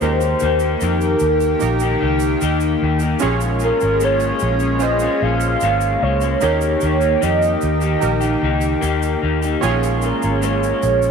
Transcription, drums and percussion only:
0.00 shaker medium
0.21 shaker soft
0.40 shaker medium
0.60 shaker soft
0.81 shaker medium
1.01 shaker soft
1.19 shaker medium
1.40 shaker soft
1.60 shaker medium
1.80 shaker medium
2.20 shaker medium
2.41 shaker medium
2.60 shaker soft
2.99 shaker soft
3.19 shaker medium
3.41 shaker medium
3.59 shaker soft
3.81 shaker soft
4.00 shaker medium
4.20 shaker soft
4.39 shaker medium
4.60 shaker soft
4.80 shaker medium
4.99 shaker medium
5.40 shaker medium
5.61 shaker medium
5.81 shaker soft
6.21 shaker soft
6.41 shaker medium
6.61 shaker medium
6.81 shaker soft
7.01 shaker soft
7.22 shaker medium
7.42 shaker soft
7.61 shaker medium
7.81 shaker soft
8.02 shaker medium
8.21 shaker soft
8.61 shaker medium
8.82 shaker medium
9.02 shaker soft
9.42 shaker soft
9.63 shaker medium
9.83 shaker medium
10.02 shaker soft
10.22 shaker soft
10.42 shaker medium
10.63 shaker soft
10.83 shaker medium
11.02 shaker soft

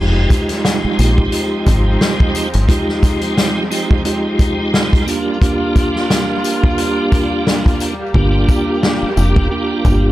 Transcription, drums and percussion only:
0.30 kick medium
0.30 closed hi-hat medium
0.30 tambourine medium
0.49 snare soft
0.49 closed hi-hat medium
0.65 snare loud
0.65 closed hi-hat loud
0.99 closed hi-hat medium
0.99 tambourine medium
1.18 kick loud
1.32 closed hi-hat medium
1.66 kick loud
1.66 closed hi-hat medium
1.66 tambourine soft
2.01 snare loud
2.01 closed hi-hat medium
2.20 kick loud
2.35 closed hi-hat medium
2.35 tambourine medium
2.53 closed hi-hat medium
2.69 kick loud
2.69 closed hi-hat medium
2.89 snare soft
3.03 kick medium
3.03 closed hi-hat medium
3.03 tambourine medium
3.21 closed hi-hat medium
3.37 snare loud
3.37 closed hi-hat loud
3.72 closed hi-hat medium
3.72 tambourine medium
3.91 kick loud
4.05 closed hi-hat medium
4.39 kick loud
4.39 closed hi-hat medium
4.39 tambourine soft
4.74 snare loud
4.74 closed hi-hat medium
4.93 kick loud
4.93 closed hi-hat medium
5.08 closed hi-hat medium
5.08 tambourine medium
5.42 kick loud
5.42 closed hi-hat loud
5.76 kick medium
5.76 closed hi-hat medium
5.76 tambourine medium
5.96 snare soft
6.10 snare loud
6.10 closed hi-hat loud
6.44 closed hi-hat medium
6.44 tambourine medium
6.64 kick loud
6.78 closed hi-hat medium
7.12 kick loud
7.12 closed hi-hat medium
7.12 tambourine soft
7.47 snare loud
7.47 closed hi-hat medium
7.66 kick loud
7.66 closed hi-hat medium
7.80 closed hi-hat medium
7.80 tambourine medium
8.14 kick loud
8.49 kick medium
8.49 tambourine medium
8.83 snare loud
9.17 tambourine medium
9.36 kick loud
9.85 kick loud
9.85 tambourine soft

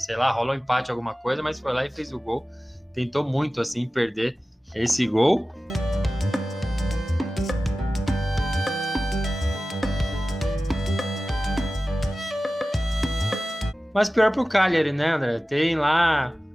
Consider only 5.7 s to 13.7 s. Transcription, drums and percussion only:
5.75 kick loud
5.75 closed hi-hat soft
5.75 cabasa soft
5.92 cabasa soft
6.05 kick medium
6.21 closed hi-hat medium
6.21 cabasa medium
6.34 cross-stick medium
6.34 closed hi-hat soft
6.34 percussion blips medium
6.34 cabasa medium
6.50 cabasa soft
6.63 kick medium
6.78 closed hi-hat medium
6.78 cabasa medium
6.91 closed hi-hat soft
6.91 cabasa medium
7.08 cabasa soft
7.20 percussion blips medium
7.37 kick soft
7.37 closed hi-hat medium
7.37 cabasa soft
7.39 cabasa soft
7.44 cabasa soft
7.46 cabasa soft
7.48 cross-stick medium
7.48 closed hi-hat soft
7.48 cabasa soft
7.50 cabasa soft
7.66 kick medium
7.66 cabasa soft
7.95 closed hi-hat medium
7.95 cabasa medium
8.08 kick loud
8.08 closed hi-hat soft
8.08 percussion blips medium
8.08 cabasa medium
8.38 kick medium
8.53 closed hi-hat medium
8.53 cabasa medium
8.67 cross-stick loud
8.67 closed hi-hat soft
8.67 cabasa medium
8.83 cabasa soft
8.95 percussion blips medium
9.12 closed hi-hat medium
9.12 cabasa medium
9.24 closed hi-hat soft
9.24 cabasa medium
9.41 cabasa soft
9.70 closed hi-hat medium
9.83 cross-stick medium
9.83 closed hi-hat soft
9.83 percussion blips medium
9.83 cabasa soft
10.00 kick loud
10.29 closed hi-hat medium
10.29 cabasa medium
10.41 kick loud
10.41 closed hi-hat soft
10.41 cabasa medium
10.58 cabasa soft
10.64 cabasa soft
10.70 kick loud
10.70 percussion blips medium
10.70 cabasa soft
10.79 cabasa soft
10.86 closed hi-hat medium
10.86 cabasa medium
10.99 cross-stick medium
10.99 closed hi-hat soft
10.99 cabasa soft
11.16 cabasa soft
11.29 kick medium
11.44 closed hi-hat medium
11.44 cabasa medium
11.57 closed hi-hat soft
11.57 percussion blips medium
11.57 cabasa medium
11.75 cabasa soft
12.03 kick medium
12.03 closed hi-hat medium
12.03 cabasa medium
12.45 cross-stick medium
12.61 cross-stick medium
12.74 kick loud
12.74 cabasa medium
12.91 cabasa soft
13.03 kick loud
13.03 closed hi-hat medium
13.03 percussion blips medium
13.20 cabasa medium
13.32 cross-stick loud
13.32 cabasa medium
13.49 cabasa soft
13.61 closed hi-hat medium

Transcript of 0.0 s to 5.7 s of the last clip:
sei lá, rola um empate, alguma coisa, mas foi lá e fez o gol. Tentou muito, assim, perder esse gol.